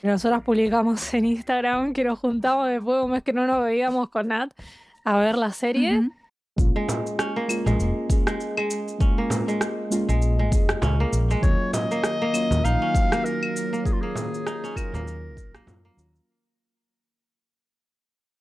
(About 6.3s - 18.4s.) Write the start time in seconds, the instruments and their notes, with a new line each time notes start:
6.56 fretless electric bass A#1, synth keys G#3 A#3 C#4, kick, shaker
6.60 synth keys F4
6.76 kora G#3
6.89 frame drum, shaker
7.07 shaker
7.19 kora C#4, cross-stick, shaker
7.36 kora A#3
7.48 synth keys G#3 A#3 C#4 F4, claves, shaker
7.66 fretless electric bass A#1, kora G#3, frame drum, shaker
7.79 fretless electric bass F1, shaker
8.08 synth keys G#3 A#3 C#4, kick, shaker
8.12 synth keys G#4
8.27 kora G#3, cross-stick, shaker
8.40 shaker
8.57 kora G#3, claves
8.70 shaker
8.88 shaker
8.98 synth keys G#3 A#3 C#4 F4, kora C#4, kick, shaker
9.18 kora A#3
9.30 frame drum, shaker
9.48 kora G#3, shaker
9.61 cross-stick, shaker
9.90 synth keys G#3 A#3 C#4 F4, shaker
10.09 fretless electric bass A#1, kora G#3, shaker
10.22 shaker
10.39 kora G#3
10.50 fretless electric bass F1, synth keys G#3 A#3 C#4, kick, shaker
10.54 synth keys G#4
10.69 cross-stick, shaker
10.82 fretless electric bass C#2, kora C#4, frame drum, shaker
11.00 kora A#3
11.13 fretless electric bass A#1, shaker
11.31 kora G#3, shaker
11.41 fretless electric bass D#2, ambient pad D#3, synth keys F#3 A#3 C#4, clarinet C#5, kick, shaker
11.45 synth keys F4
11.73 clarinet D#5, frame drum, shaker
11.91 kora A#3, shaker
12.04 ambient pad A#3, cross-stick, shaker
12.22 kora A#3
12.33 synth keys F#3 A#3 C#4 F4, claves, shaker
12.51 fretless electric bass D#2, frame drum, shaker
12.64 fretless electric bass A#1, ambient pad F#3, kora D#4, clarinet F5, shaker
12.82 kora C#4
12.93 synth keys F#3 A#3 C#4, kick, shaker
12.97 synth keys F#4
13.12 kora A#3, ambient pad C#5, cross-stick, shaker
13.25 clarinet A#4, shaker
13.43 claves
13.56 shaker
13.73 kora A#3, shaker
13.84 synth keys F#3 A#3 C#4, clarinet G#4, kick, shaker
13.88 synth keys F4
13.92 clarinet F4
14.01 kora A#3, clarinet G#4
14.15 frame drum, shaker
14.34 shaker
14.46 kora D#4, cross-stick, shaker
14.64 kora C#4, shaker
14.76 synth keys F#3 A#3 C#4 F4, clarinet A#4, kick, claves, shaker
14.93 fretless electric bass D#2, kora A#3, frame drum, shaker
15.08 shaker
15.37 fretless electric bass A#1, kick, shaker
15.55 kora A#3, cross-stick, shaker
15.66 fretless electric bass F#2, synth keys F#3 A#3 C#4 F4, frame drum, shaker
15.85 kora A#3
15.97 fretless electric bass D#2, synth keys F#3 A#3 C#4 F4, shaker
16.16 shaker